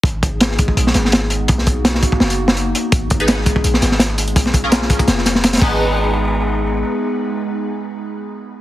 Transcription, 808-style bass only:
X:1
M:4/4
L:1/8
Q:"Swing 16ths" 1/4=167
K:G#dor
V:1 name="808-style bass" clef=bass
G,,,4 A,,, G,,,3 | B,,,3 z F,,,3 z | G,,,4 A,,, G,,,3 | A,,,3 z E,,,3 G,,,- |
G,,,6 z2 | z8 |]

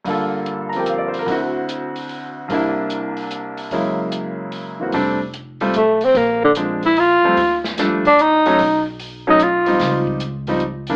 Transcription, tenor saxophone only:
X:1
M:3/4
L:1/8
Q:"Swing" 1/4=148
K:Gdor
V:1 name="Tenor saxophone"
z6 | z6 | z6 | z6 |
z4 A, C | B, D, z E F2- | F z2 D _E2- | _E z2 ^D F2- |
F z4 z |]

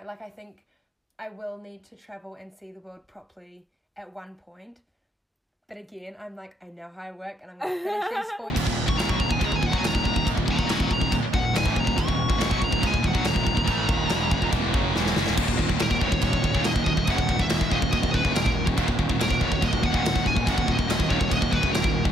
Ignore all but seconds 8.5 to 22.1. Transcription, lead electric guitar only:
X:1
M:4/4
L:1/16
Q:1/4=141
K:Ebphr
V:1 name="Lead electric guitar"
z3 d' b d' b a b a g a b4 | z2 [bd']2 [bd']2 b2 z2 g2 a2 b2 | d'6 b2 a2 g2 b4- | b8 z8 |
z4 B2 d6 e2 e2 | g3 f3 e2 e2 c2 B3 z | z4 B2 d2 e2 g4 a2 | g2 e4 d2 e2 c2 B3 z |]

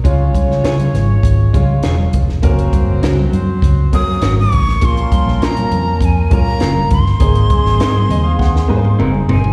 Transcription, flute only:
X:1
M:4/4
L:1/16
Q:1/4=100
K:Db
V:1 name="Flute"
z16 | z8 z2 e'3 d'3 | c'4 b4 a2 b4 c'2- | c'12 z2 a2 |]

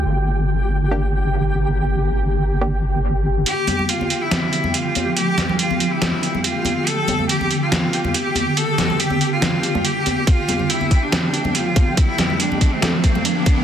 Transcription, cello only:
X:1
M:4/4
L:1/16
Q:"Swing 16ths" 1/4=141
K:Dm
V:1 name="Cello"
z16 | z16 | G4 F3 E4- E F4 | G4 F3 E4- E F4 |
A4 G3 F4- F G4 | A4 G3 F4- F G4 | F4 E3 D4- D F4 | E4 D3 C4- C D4 |]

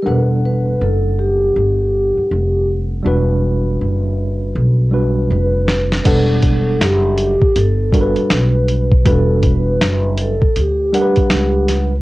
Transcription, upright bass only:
X:1
M:4/4
L:1/16
Q:"Swing 16ths" 1/4=80
K:Em
V:1 name="Upright bass" clef=bass
E,,,4 F,,,4 G,,,3 z =F,,,4 | E,,,4 F,,,4 B,,,4 =F,,,4 | E,,,4 F,,,3 z G,,,3 z B,,,4 | E,,,4 F,,,3 z D,,3 z ^C,,4 |]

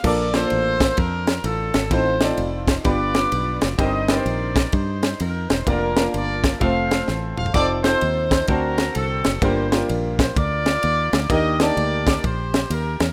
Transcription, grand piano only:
X:1
M:4/4
L:1/8
Q:"Swing" 1/4=128
K:Bb
V:1 name="Grand piano"
[B,DFAB] [B,DFAc]3 z4 | [CEFAc] [CEFAd]3 [=B,DFG=B]3 z | [CEGBc] [CEGB_c=c]3 z4 | [B,DFBd] [B,DFBf]3 [A,CFAc]3 z |
[CEFAc] [CEFAc]3 [CD^Fca]3 z | [B,DFGB] [B,DFGB]3 z4 | [B,DEGB] [B,DEGa]3 z4 |]
V:2 name="Grand piano" clef=bass
B,,3 z4 z | A,,3 z G,,3 z | G,,3 z4 z | z8 |
z4 D,3 z | G,,3 z4 z | E,3 z4 z |]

